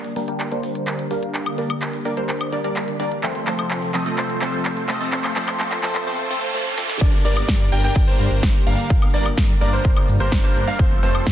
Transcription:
Already playing: analog synth pad D3 G3 A#3 G4 A#4, supersaw synth G3 A#3 D4 A#4 D5, riser
0.04 open hi-hat
0.16 supersaw synth G3 A#3 D4 A#4 G5, open hi-hat
0.28 supersaw synth G3 A#3 D4 A#4 G5, closed hi-hat
0.40 clap, closed hi-hat
0.52 supersaw synth G3 A#3 D4 A#4 C5, closed hi-hat
0.63 open hi-hat
0.75 closed hi-hat
0.87 clap, closed hi-hat
0.99 closed hi-hat
1.11 supersaw synth G3 A#3 D4 A#4 F5, open hi-hat
1.23 closed hi-hat
1.34 clap, closed hi-hat
1.46 closed hi-hat, high woodblock
1.58 supersaw synth G3 A#3 D4 A#4 D5, open hi-hat
1.70 closed hi-hat, high woodblock
1.82 clap, closed hi-hat
1.94 open hi-hat
2.05 supersaw synth G3 A#3 D4 A#4 D5, open hi-hat
2.17 supersaw synth G3 A#3 D4 A#4 C5, closed hi-hat
2.29 clap, closed hi-hat
2.41 closed hi-hat, high woodblock
2.52 supersaw synth G3 A#3 D4 A#4 D5, open hi-hat
2.64 supersaw synth G3 A#3 D4 A#4 D5, closed hi-hat
2.76 clap, closed hi-hat
2.88 closed hi-hat
3.00 supersaw synth G3 A#3 D4 A#4 D5, open hi-hat
3.12 closed hi-hat
3.23 analog synth pad C3 F3 A3 F4 A4, supersaw synth F3 A3 C4 A4 C5, clap, closed hi-hat
3.35 closed hi-hat
3.47 supersaw synth F3 A3 C4 A4 C5, clap, open hi-hat
3.59 closed hi-hat, high woodblock
3.71 clap, closed hi-hat
3.82 open hi-hat
3.94 supersaw synth F3 A3 C4 A4 D#5, clap, open hi-hat
4.06 supersaw synth F3 A3 C4 A4 D#5, closed hi-hat
4.18 supersaw synth F3 A3 C4 A4 C5, clap, closed hi-hat
4.30 closed hi-hat
4.41 supersaw synth F3 A3 C4 A4 C5, clap, open hi-hat
4.53 closed hi-hat
4.65 clap, closed hi-hat
4.77 closed hi-hat
4.89 supersaw synth F3 A3 C4 A4 D#5, clap, open hi-hat
5.00 supersaw synth F3 A3 C4 A4 D#5, closed hi-hat
5.12 supersaw synth F3 A3 C4 A4 C5, clap, closed hi-hat
5.24 clap, closed hi-hat, high woodblock
5.36 supersaw synth F3 A3 C4 A4 C5, clap, open hi-hat
5.48 clap, closed hi-hat, high woodblock
5.60 supersaw synth F3 A3 C4 A4 C5, clap, closed hi-hat
5.71 clap, open hi-hat
5.83 supersaw synth F3 A3 C4 A4 C5, clap, open hi-hat
5.95 clap, closed hi-hat
6.07 supersaw synth F3 A3 C4 A4 C5, reverse cymbal
6.30 supersaw synth F3 A3 C4 A4 C5
6.54 supersaw synth F3 A3 C4 A4 C5
6.78 supersaw synth F3 A3 C4 A4 C5, snare
6.90 snare
7.01 detuned saw bass G1, analog synth pad D3 G3 A#3 G4 A#4, supersaw synth G3 A#3 D4 A#4 D5, grand piano D5, kick, closed hi-hat, crash, shaker
7.13 closed hi-hat
7.25 detuned saw bass G1, supersaw synth G3 A#3 D4 A#4 D5, grand piano D5, open hi-hat, shaker
7.37 closed hi-hat, high woodblock, shaker
7.48 detuned saw bass G2, kick, snare, closed hi-hat, shaker
7.60 closed hi-hat, shaker
7.72 detuned saw bass G1, supersaw synth G3 A#3 D4 A#4 G5, grand piano G5, open hi-hat, shaker
7.84 supersaw synth G3 A#3 D4 A#4 G5, grand piano G5, closed hi-hat, shaker
7.96 detuned saw bass G1, kick, closed hi-hat, shaker
8.07 supersaw synth G3 A#3 D4 A#4 C5, grand piano C5, closed hi-hat
8.19 detuned saw bass G2, open hi-hat, shaker
8.31 detuned saw bass G1, closed hi-hat, shaker
8.43 detuned saw bass G1, kick, snare, closed hi-hat, shaker
8.55 closed hi-hat, shaker
8.67 detuned saw bass G1, supersaw synth G3 A#3 D4 A#4 F5, grand piano F5, open hi-hat, shaker
8.78 closed hi-hat, shaker
8.90 detuned saw bass G1, analog synth pad F4, kick, closed hi-hat, shaker
9.02 closed hi-hat, high woodblock, shaker
9.14 detuned saw bass G1, supersaw synth G3 A#3 D4 A#4 D5, grand piano D5, open hi-hat, shaker
9.26 closed hi-hat, high woodblock, shaker
9.37 detuned saw bass G2, kick, snare, closed hi-hat, shaker
9.49 closed hi-hat, shaker
9.61 detuned saw bass G1, supersaw synth G3 A#3 D4 A#4 D5, grand piano D5, open hi-hat, shaker
9.73 supersaw synth G3 A#3 D4 A#4 C5, grand piano C5, closed hi-hat, shaker
9.85 detuned saw bass G1, kick, closed hi-hat, shaker
9.97 closed hi-hat, high woodblock
10.08 detuned saw bass G2, open hi-hat, shaker
10.20 detuned saw bass G1, supersaw synth G3 A#3 D4 A#4 C5, grand piano C5, closed hi-hat, shaker
10.32 detuned saw bass G1, kick, snare, closed hi-hat, shaker
10.44 supersaw synth G3 A#3 D4 A#4 C5, grand piano C5, closed hi-hat, shaker
10.56 detuned saw bass G1, open hi-hat, shaker
10.67 supersaw synth G3 A#3 D4 A#4 F5, grand piano F5, closed hi-hat, shaker
10.79 detuned saw bass F1, analog synth pad C3 F3 A3 F4 A4, supersaw synth F3 A3 C4 A4 C5, grand piano C5, kick, closed hi-hat, shaker
10.91 closed hi-hat
11.03 detuned saw bass F1, supersaw synth F3 A3 C4 A4 C5, grand piano C5, open hi-hat, shaker
11.15 closed hi-hat, high woodblock, shaker
11.27 detuned saw bass F2, kick, snare, closed hi-hat, shaker

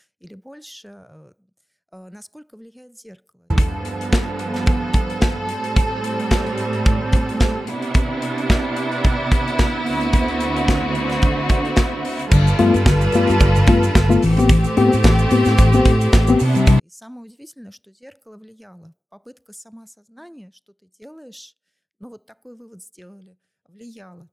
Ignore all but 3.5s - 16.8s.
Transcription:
3.58 string section G2 F3 B3 A4, kick, closed hi-hat
3.85 closed hi-hat
4.01 closed hi-hat
4.12 kick, snare, closed hi-hat
4.39 closed hi-hat
4.54 snare, closed hi-hat
4.66 kick, closed hi-hat
4.93 kick, closed hi-hat
5.10 closed hi-hat
5.21 kick, snare, closed hi-hat
5.49 string section A2 G3 C4, closed hi-hat
5.64 closed hi-hat
5.76 kick, closed hi-hat
6.04 closed hi-hat
6.20 closed hi-hat
6.31 kick, snare, closed hi-hat
6.46 closed hi-hat
6.58 closed hi-hat
6.73 closed hi-hat
6.86 kick, closed hi-hat
7.12 kick, closed hi-hat
7.29 closed hi-hat
7.40 kick, snare, closed hi-hat
7.67 string section C3 B3 D4 E4, closed hi-hat
7.82 closed hi-hat
7.94 kick, closed hi-hat
8.22 closed hi-hat
8.38 closed hi-hat
8.50 kick, snare, closed hi-hat
8.76 closed hi-hat
8.92 closed hi-hat
9.04 kick, closed hi-hat
9.31 kick, closed hi-hat
9.48 closed hi-hat
9.59 kick, snare, closed hi-hat
9.86 string section D2 D3 C4 F#4, open hi-hat
10.01 closed hi-hat
10.13 kick, closed hi-hat
10.28 closed hi-hat
10.40 closed hi-hat
10.56 closed hi-hat
10.68 kick, snare, closed hi-hat
10.95 closed hi-hat
11.10 snare, closed hi-hat
11.22 kick, closed hi-hat
11.49 kick, closed hi-hat
11.65 closed hi-hat
11.76 kick, snare, closed hi-hat
12.05 open hi-hat
12.19 closed hi-hat
12.30 fingered electric bass G1, reed electric piano G2 D3, string section G3 F4 A4 B4, kick, crash, shaker
12.47 shaker
12.59 fingered electric bass G2, reed electric piano A3 B3 F4, closed hi-hat
12.74 fingered electric bass G2, reed electric piano B3 F4, closed hi-hat, shaker
12.86 fingered electric bass G1, reed electric piano G2 D3, kick, snare, shaker
13.01 closed hi-hat, shaker
13.12 fingered electric bass G2, reed electric piano A3 B3 F4, closed hi-hat, shaker
13.27 fingered electric bass G2, reed electric piano B3 F4, closed hi-hat, shaker
13.40 fingered electric bass G1, reed electric piano B3 F4, kick, closed hi-hat, shaker
13.55 reed electric piano G2 D3, closed hi-hat, shaker
13.67 fingered electric bass G2, reed electric piano A3 B3 F4, kick, closed hi-hat
13.83 closed hi-hat, shaker
13.95 fingered electric bass G1, kick, snare, shaker
14.09 reed electric piano A3 B3 F4, shaker
14.22 fingered electric bass A1, reed electric piano A2 E3, string section A3 C4 G4, open hi-hat, shaker
14.37 reed electric piano B3 C4 G4, closed hi-hat, shaker
14.49 reed electric piano A2 E3, kick, closed hi-hat, shaker
14.64 closed hi-hat, shaker
14.77 fingered electric bass A2, reed electric piano B3 C4 G4, closed hi-hat
14.92 fingered electric bass A2, reed electric piano C4 G4, closed hi-hat, shaker
15.04 fingered electric bass A1, reed electric piano A2 E3, kick, snare, shaker
15.19 shaker
15.30 fingered electric bass A2, reed electric piano B3 C4 G4, closed hi-hat, shaker
15.45 fingered electric bass A2, reed electric piano C4 G4, snare, closed hi-hat, shaker
15.58 fingered electric bass A1, reed electric piano A2 E3, kick, closed hi-hat, shaker
15.73 reed electric piano B3 C4 G4, shaker
15.85 fingered electric bass A2, reed electric piano C4 G4, kick, closed hi-hat
16.01 closed hi-hat, shaker
16.13 fingered electric bass A1, kick, snare, shaker
16.27 reed electric piano B3 C4 G4, shaker
16.39 string section C3 B3 D4 E4, fingered electric bass C3, open hi-hat, shaker
16.55 reed electric piano C3 G3, closed hi-hat, shaker
16.67 reed electric piano C3 G3, kick, closed hi-hat, shaker

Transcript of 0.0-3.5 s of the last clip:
или больше, э, э, насколько влияет зеркало.